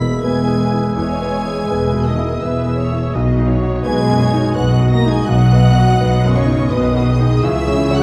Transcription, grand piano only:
0.00 0.92 E2 soft
0.00 0.13 B2 soft
0.00 0.24 B3 medium
0.00 0.71 E4 soft
0.00 0.47 G#4 soft
0.24 0.63 B3 soft
0.47 0.86 G#4 soft
0.71 1.11 E4 soft
0.96 3.10 E2 medium
1.22 1.60 B3 soft
1.46 1.85 G#4 soft
1.71 2.09 B3 medium
1.94 2.32 B2 soft
2.19 2.57 E4 medium
2.43 2.81 B3 soft
2.66 3.04 G#4 soft
2.92 3.15 E4 soft
3.15 5.25 B1 medium
3.38 3.76 D#4 soft
3.62 4.00 F#4 soft
3.85 4.24 B3 medium
4.09 4.47 F#2 soft
4.33 4.71 D#4 medium
4.55 4.94 B3 medium
4.80 5.18 F#4 medium
5.05 5.43 D#4 medium
5.28 7.40 B1 medium
5.53 5.91 B3 soft
5.78 6.15 F#4 medium
6.01 6.39 B3 medium
6.24 6.62 F#2 medium
6.46 6.85 D#4 medium
6.72 7.10 B3 medium
6.96 7.34 F#4 medium
7.19 7.44 D#4 medium
7.43 8.02 C#2 medium
7.68 8.02 C#4 medium
7.91 8.02 C#5 medium

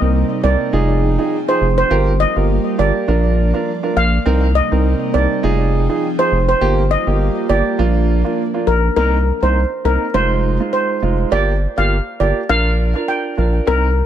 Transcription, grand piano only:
0.01 0.40 C4 medium
0.01 0.40 D#4 medium
0.01 0.41 A#4 medium
0.43 0.71 C4 medium
0.43 0.71 D#4 medium
0.43 0.71 A#4 medium
0.73 1.15 D#4 medium
0.73 1.15 F4 medium
0.73 1.15 G#4 loud
1.18 1.35 D#4 medium
1.18 1.35 F4 medium
1.18 1.36 G#4 medium
1.48 1.65 D#4 medium
1.48 1.65 F4 medium
1.48 1.65 G#4 medium
1.90 2.10 F4 loud
1.90 2.10 G4 medium
1.90 2.10 A#4 loud
2.36 2.76 F4 medium
2.36 2.76 G4 medium
2.36 2.76 A#4 medium
2.78 3.06 F4 medium
2.78 3.06 G4 medium
2.78 3.06 A#4 medium
3.08 3.50 D4 medium
3.08 3.50 F4 medium
3.08 3.50 A#4 loud
3.54 3.71 D4 medium
3.54 3.71 F4 medium
3.54 3.71 A#4 medium
3.83 4.00 D4 medium
3.83 4.00 F4 medium
3.83 4.00 A#4 medium
4.26 4.45 C4 loud
4.26 4.45 D#4 medium
4.26 4.45 A#4 loud
4.72 5.11 C4 medium
4.72 5.11 D#4 medium
4.72 5.11 A#4 medium
5.14 5.41 C4 medium
5.14 5.42 D#4 medium
5.14 5.42 A#4 medium
5.43 5.85 D#4 loud
5.43 5.86 F4 medium
5.43 5.86 G#4 loud
5.89 6.06 D#4 medium
5.89 6.06 F4 medium
5.89 6.06 G#4 medium
6.19 6.35 D#4 medium
6.19 6.35 F4 medium
6.19 6.36 G#4 medium
6.61 6.80 A#3 loud
6.61 6.81 F4 medium
6.61 6.81 G4 loud
7.07 7.46 A#3 medium
7.07 7.46 F4 medium
7.07 7.46 G4 medium
7.49 7.77 A#3 medium
7.49 7.77 F4 medium
7.49 7.77 G4 medium
7.78 8.21 A#3 medium
7.78 8.21 D4 medium
7.78 8.21 F4 loud
8.24 8.41 A#3 medium
8.24 8.41 D4 medium
8.24 8.41 F4 medium
8.54 8.71 A#3 medium
8.54 8.71 D4 medium
8.54 8.71 F4 medium
8.96 9.16 A#3 loud
8.96 9.16 C4 medium
8.96 9.16 D#4 loud
9.42 9.59 A#3 medium
9.42 9.59 C4 medium
9.42 9.59 D#4 medium
9.84 10.04 A#3 medium
9.84 10.04 C4 medium
9.84 10.04 D#4 medium
10.14 10.56 G#3 medium
10.14 10.56 D#4 medium
10.14 10.56 F4 loud
10.60 10.99 G#3 medium
10.60 10.99 D#4 medium
10.60 11.00 F4 medium
11.02 11.30 G#3 medium
11.02 11.30 D#4 medium
11.02 11.30 F4 medium
11.31 11.51 A#3 medium
11.31 11.51 F4 medium
11.31 11.51 G4 loud
11.77 11.94 A#3 medium
11.77 11.94 F4 medium
11.77 11.94 G4 medium
12.20 12.39 A#3 medium
12.20 12.39 F4 medium
12.20 12.40 G4 medium
12.49 12.91 D4 medium
12.49 12.91 F4 medium
12.49 12.92 A#4 loud
12.95 13.35 D4 medium
12.95 13.35 F4 medium
12.95 13.35 A#4 medium
13.37 13.65 D4 medium
13.37 13.65 F4 medium
13.37 13.65 A#4 medium
13.67 13.86 C4 medium
13.67 13.86 D#4 medium
13.67 13.87 A#4 loud

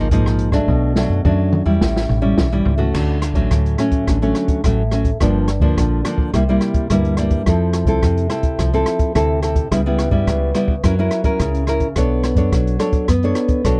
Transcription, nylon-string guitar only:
0.12 0.66 G#2 medium
0.12 0.50 F3 medium
0.12 0.50 A#3 medium
0.12 0.50 D#4 medium
0.53 0.91 F#3 medium
0.53 0.92 A3 medium
0.53 0.92 D4 medium
0.69 1.22 B2 medium
0.96 1.20 F#3 soft
0.96 1.20 A3 medium
0.96 1.21 D4 medium
1.25 1.79 F#2 medium
1.25 1.63 F#3 soft
1.25 1.63 A3 medium
1.25 1.63 D4 medium
1.66 2.19 G3 medium
1.66 2.19 C#4 medium
1.66 2.19 E4 medium
1.81 2.35 A2 medium
2.22 2.47 G3 medium
2.22 2.47 C#4 medium
2.22 2.47 E4 medium
2.38 2.92 E3 medium
2.52 2.76 G3 medium
2.52 2.76 C#4 medium
2.52 2.77 E4 medium
2.78 3.17 A3 medium
2.78 3.17 C#4 medium
2.78 3.17 F#4 medium
2.94 3.48 D3 soft
3.35 3.74 F#3 soft
3.35 3.74 A3 medium
3.35 3.74 C#4 medium
3.51 4.05 A2 soft
3.79 4.17 F#3 medium
3.79 4.17 A3 medium
3.79 4.17 C#4 medium
4.08 4.62 D3 medium
4.22 4.60 F#3 medium
4.22 4.60 A3 medium
4.22 4.60 C#4 medium
4.65 5.18 A2 medium
4.65 4.81 F#3 medium
4.65 4.82 A3 medium
4.65 4.82 C#4 medium
4.92 5.09 F#3 soft
4.92 5.09 A3 medium
4.92 5.10 C#4 medium
5.21 5.75 G2 medium
5.21 5.48 F3 medium
5.21 5.48 A#3 soft
5.21 5.48 D4 medium
5.61 6.00 F3 medium
5.61 6.00 A#3 medium
5.61 6.01 D4 medium
5.78 6.31 D3 soft
6.05 6.31 F3 medium
6.05 6.31 A#3 soft
6.05 6.32 D4 medium
6.34 6.88 C3 medium
6.34 6.42 G3 soft
6.34 6.43 A#3 medium
6.34 6.43 E4 medium
6.49 6.86 G3 medium
6.49 6.87 A#3 medium
6.49 6.87 E4 medium
6.90 7.44 G2 medium
6.90 7.14 G3 medium
6.90 7.14 A#3 medium
6.90 7.15 E4 medium
7.18 7.42 G3 medium
7.18 7.42 A#3 medium
7.18 7.42 E4 medium
7.47 8.00 F3 medium
7.47 7.85 C4 medium
7.47 7.85 E4 soft
7.47 7.85 A4 soft
7.87 8.26 C4 medium
7.87 8.26 E4 medium
7.87 8.26 A4 medium
8.03 8.56 C3 soft
8.30 8.68 C4 medium
8.30 8.68 E4 soft
8.30 8.68 A4 medium
8.59 9.13 F3 medium
8.74 9.11 C4 medium
8.74 9.11 E4 medium
8.74 9.12 A4 medium
9.15 9.69 C3 medium
9.15 9.39 C4 medium
9.15 9.39 E4 medium
9.15 9.39 A4 medium
9.42 9.67 C4 soft
9.42 9.67 E4 medium
9.42 9.67 A4 soft
9.71 10.25 C#3 medium
9.71 9.80 G3 medium
9.71 9.80 B3 medium
9.71 9.80 E4 medium
9.86 10.10 G3 medium
9.86 10.10 B3 medium
9.86 10.10 E4 medium
10.11 10.50 G3 medium
10.11 10.51 B3 medium
10.11 10.51 E4 medium
10.28 10.81 C#3 soft
10.54 10.73 G3 medium
10.54 10.74 B3 medium
10.54 10.74 E4 medium
10.84 11.38 F#3 medium
10.84 10.94 C#4 medium
10.84 10.94 E4 soft
10.84 10.94 A#4 medium
10.99 11.22 C#4 medium
10.99 11.22 E4 medium
10.99 11.23 A#4 medium
11.24 11.63 C#4 medium
11.24 11.63 E4 medium
11.24 11.63 A#4 medium
11.41 11.94 C#3 medium
11.68 11.86 C#4 soft
11.68 11.86 E4 soft
11.68 11.87 A#4 medium
11.97 12.50 B3 medium
11.97 12.34 D4 medium
11.97 12.35 A4 soft
11.97 12.35 C#5 medium
12.37 12.75 D4 medium
12.37 12.76 A4 soft
12.37 12.76 C#5 medium
12.53 13.06 F#3 soft
12.79 13.06 D4 medium
12.79 13.07 A4 medium
12.79 13.07 C#5 medium
13.09 13.62 B3 medium
13.24 13.61 D4 medium
13.24 13.61 A4 medium
13.24 13.61 C#5 medium
13.65 13.79 F#3 medium
13.65 13.79 D4 medium
13.65 13.79 A4 medium
13.65 13.79 C#5 medium

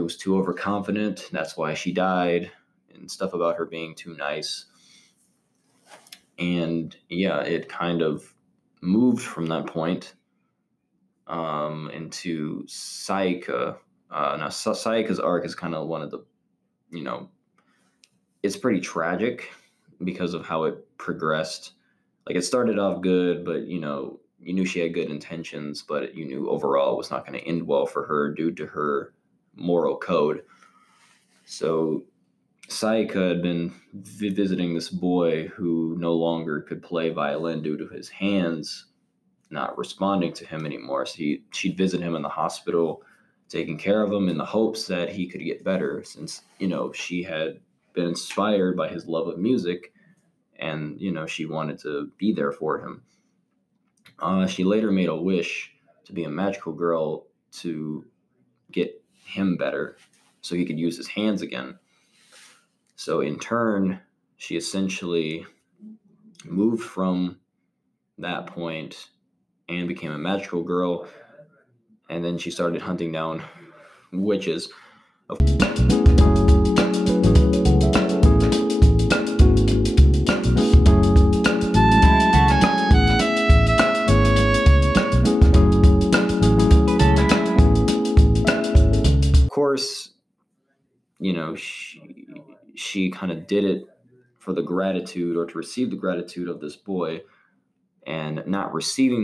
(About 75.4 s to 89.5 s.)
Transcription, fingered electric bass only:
75.40 75.54 C#2 medium
75.62 muted fingered electric bass stroke soft
75.79 75.88 B1 medium
76.06 76.16 E1 medium
76.19 76.65 F#1 medium
77.07 muted fingered electric bass stroke soft
77.24 77.34 A1 medium
77.65 77.88 C#2 medium
78.23 78.47 A1 medium
78.82 79.05 A1 medium
79.40 79.86 G#1 medium
79.98 80.22 C#2 medium
80.28 muted fingered electric bass stroke soft
80.45 80.55 B1 medium
80.74 80.84 E1 medium
80.87 81.33 F#1 medium
81.62 muted fingered electric bass stroke soft
81.75 81.98 A1 medium
82.34 82.57 C#2 medium
82.91 83.14 A1 medium
83.50 83.73 A1 medium
84.09 84.54 G#1 medium
84.67 84.90 C#2 medium
84.96 muted fingered electric bass stroke soft
85.13 85.23 B1 medium
85.41 85.51 E1 medium
85.55 86.01 F#1 loud
86.30 muted fingered electric bass stroke soft
86.42 86.65 A1 medium
87.01 87.23 C#2 medium
87.59 87.82 A1 medium
88.17 88.40 A1 medium
88.75 88.98 G#1 medium
89.04 89.34 C#2 loud
89.34 89.49 B1 medium

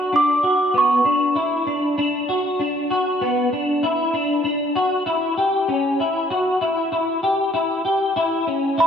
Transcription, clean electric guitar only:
0.00 0.12 F#4 medium
0.13 0.43 D4 medium
0.43 0.74 F#4 medium
0.74 1.04 B3 medium
1.05 1.36 D4 medium
1.35 1.67 E4 medium
1.67 1.97 D4 medium
1.98 2.29 D4 medium
2.29 2.60 F#4 medium
2.59 2.90 D4 medium
2.90 3.21 F#4 medium
3.21 3.52 B3 medium
3.52 3.83 D4 medium
3.83 4.14 E4 medium
4.14 4.43 D4 medium
4.44 4.75 D4 medium
4.76 5.06 F#4 medium
5.06 5.37 E4 medium
5.37 5.69 G4 medium
5.68 5.99 C#4 medium
6.00 6.30 E4 medium
6.30 6.61 F#4 medium
6.61 6.91 E4 medium
6.92 7.23 E4 medium
7.23 7.53 G4 medium
7.54 7.84 E4 medium
7.85 8.16 G4 medium
8.16 8.47 E4 medium
8.47 8.78 C#4 medium
8.78 8.87 E4 medium

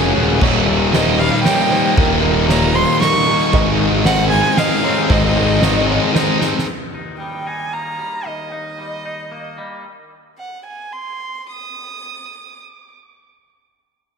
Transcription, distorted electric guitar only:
0.00 0.40 G#3 medium
0.00 0.42 C#4 medium
0.00 0.40 F#4 medium
0.00 0.41 G#4 medium
0.42 0.92 D#2 loud
0.42 0.92 A#2 loud
0.42 0.94 D#3 loud
0.42 0.94 G3 loud
0.42 0.94 A#3 loud
0.42 0.94 D#4 loud
0.93 1.45 D#2 loud
0.93 1.45 A#2 loud
0.93 1.20 D#3 loud
0.93 1.19 G3 loud
0.93 1.19 A#3 loud
0.93 1.19 D#4 loud
1.19 1.43 D#3 medium
1.19 1.44 G3 medium
1.19 1.44 A#3 medium
1.19 1.46 D#4 medium
1.44 1.95 D#3 medium
1.44 1.96 G3 medium
1.44 1.96 A#3 medium
1.44 1.97 D#4 medium
1.95 2.46 D#2 loud
1.95 2.47 A#2 loud
1.95 2.48 D#3 loud
1.95 2.48 G3 loud
1.95 2.48 A#3 loud
1.95 2.49 D#4 loud
2.48 3.00 D#2 loud
2.48 3.01 A#2 loud
2.48 2.75 D#3 loud
2.48 2.74 G3 loud
2.48 2.74 A#3 loud
2.48 2.74 D#4 loud
2.74 2.99 D#3 medium
2.74 2.99 G3 medium
2.74 3.00 A#3 medium
2.74 3.01 D#4 medium
3.00 3.51 D#3 medium
3.00 3.51 G3 medium
3.00 3.52 A#3 medium
3.00 3.55 D#4 medium
3.53 4.04 G#2 loud
3.53 4.04 D#3 loud
3.53 4.06 G#3 loud
3.53 4.06 C4 loud
3.53 4.06 D#4 loud
4.05 4.57 G#2 loud
4.05 4.56 D#3 loud
4.05 4.32 G#3 loud
4.05 4.31 C4 loud
4.05 4.31 D#4 loud
4.32 4.57 G#3 medium
4.32 4.58 C4 medium
4.32 4.59 D#4 medium
4.58 5.09 D#3 medium
4.58 5.09 G#3 medium
4.58 5.10 C4 loud
4.58 5.10 D#4 loud
5.09 5.60 G#2 loud
5.09 5.61 D#3 loud
5.09 5.61 G#3 loud
5.09 5.62 C4 loud
5.09 5.62 D#4 loud
5.61 6.14 G#2 loud
5.61 6.12 D#3 loud
5.61 5.89 G#3 loud
5.61 5.88 C4 loud
5.61 5.86 D#4 loud
5.88 6.13 G#3 medium
5.88 6.13 C4 medium
5.88 6.13 D#4 medium
6.13 6.65 D#3 medium
6.13 6.65 G#3 medium
6.13 6.66 C4 medium
6.13 6.66 D#4 loud

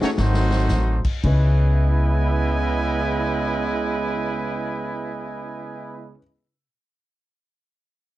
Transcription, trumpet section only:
0.02 0.10 A3 medium
0.02 0.09 D#4 medium
0.02 0.09 F#4 medium
0.02 0.09 C#5 loud
0.18 1.02 A3 loud
0.18 1.02 D#4 loud
0.18 1.01 F#4 loud
0.18 1.02 C5 loud
1.25 6.15 E4 medium
1.25 6.15 B4 medium
1.25 6.15 D#5 medium
1.25 6.15 G#5 medium

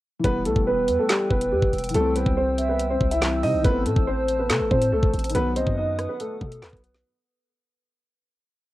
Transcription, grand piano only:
0.24 0.41 B3 medium
0.24 0.41 B4 loud
0.45 0.63 A3 medium
0.45 0.62 A4 medium
0.67 0.97 B3 medium
0.67 0.97 B4 medium
0.99 1.08 A3 medium
0.99 1.07 A4 medium
1.09 1.26 G3 medium
1.09 1.26 G4 medium
1.31 1.48 B3 medium
1.31 1.47 B4 medium
1.52 1.69 G3 medium
1.52 1.69 G4 medium
1.94 2.12 A3 medium
1.94 2.11 A4 loud
2.16 2.33 B3 medium
2.16 2.32 B4 medium
2.37 2.67 C4 medium
2.37 2.67 C5 medium
2.69 2.86 B3 medium
2.69 2.86 B4 medium
2.90 3.07 C4 medium
2.90 3.07 C5 medium
3.11 3.42 E4 medium
3.11 3.41 E5 medium
3.43 3.61 D#4 medium
3.43 3.60 D#5 loud
3.64 3.82 B3 loud
3.64 3.81 B4 loud
3.86 4.03 A3 medium
3.86 4.02 A4 medium
4.07 4.38 C4 medium
4.07 4.37 C5 medium
4.39 4.48 B3 medium
4.39 4.48 B4 medium
4.50 4.67 A3 medium
4.50 4.67 A4 medium
4.71 4.88 C4 medium
4.71 4.88 C5 medium
4.92 5.09 A3 medium
4.92 5.09 A4 medium
5.35 5.52 B3 loud
5.35 5.51 B4 loud
5.56 5.73 C4 medium
5.56 5.73 C5 medium
5.77 6.08 D#4 medium
5.77 6.07 D#5 medium
6.09 6.18 B3 medium
6.09 6.17 B4 medium
6.20 6.60 A3 medium
6.20 6.60 A4 medium
6.63 7.03 B3 medium
6.63 7.02 B4 medium

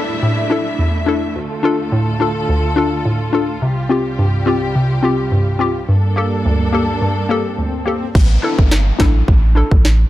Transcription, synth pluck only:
0.23 0.65 A2 medium
0.50 0.62 D4 medium
0.50 0.63 E4 medium
0.50 0.63 A4 medium
0.79 1.22 E2 medium
1.06 1.19 D4 medium
1.06 1.19 E4 medium
1.06 1.20 A4 medium
1.36 1.78 D2 medium
1.63 1.75 D4 medium
1.63 1.76 F4 medium
1.63 1.77 A4 loud
1.92 2.35 A2 medium
2.20 2.32 D4 medium
2.20 2.33 F4 medium
2.20 2.33 A4 medium
2.49 2.92 D2 medium
2.76 2.89 D4 medium
2.76 2.89 F4 medium
2.76 2.90 A4 medium
3.05 3.48 A2 medium
3.33 3.45 D4 medium
3.33 3.46 F4 medium
3.33 3.46 A4 medium
3.62 4.05 C3 medium
3.89 4.02 C4 medium
3.89 4.02 F4 medium
3.89 4.03 G4 medium
4.19 4.61 G2 medium
4.46 4.58 C4 medium
4.46 4.59 F4 medium
4.46 4.59 G4 medium
4.75 5.18 C3 medium
5.03 5.15 C4 medium
5.03 5.16 F4 medium
5.03 5.16 G4 medium
5.32 5.75 G2 medium
5.59 5.72 C4 medium
5.59 5.72 F4 medium
5.59 5.73 G4 loud
5.89 6.31 G2 medium
6.16 6.28 A#3 medium
6.16 6.29 G4 medium
6.16 6.29 A4 medium
6.45 6.88 D2 medium
6.73 6.85 A#3 medium
6.73 6.85 G4 medium
6.73 6.86 A4 loud
7.02 7.44 G2 medium
7.29 7.42 A#3 medium
7.29 7.42 G4 medium
7.29 7.42 A4 medium
7.58 8.01 D2 medium
7.86 7.98 A#3 medium
7.86 7.99 G4 medium
7.86 7.99 A4 loud
8.42 8.55 D4 medium
8.42 8.55 E4 medium
8.42 8.56 A4 loud
8.99 9.11 D4 medium
8.99 9.12 E4 medium
8.99 9.12 A4 loud
9.55 9.68 D4 medium
9.55 9.68 E4 medium
9.55 9.69 A4 medium

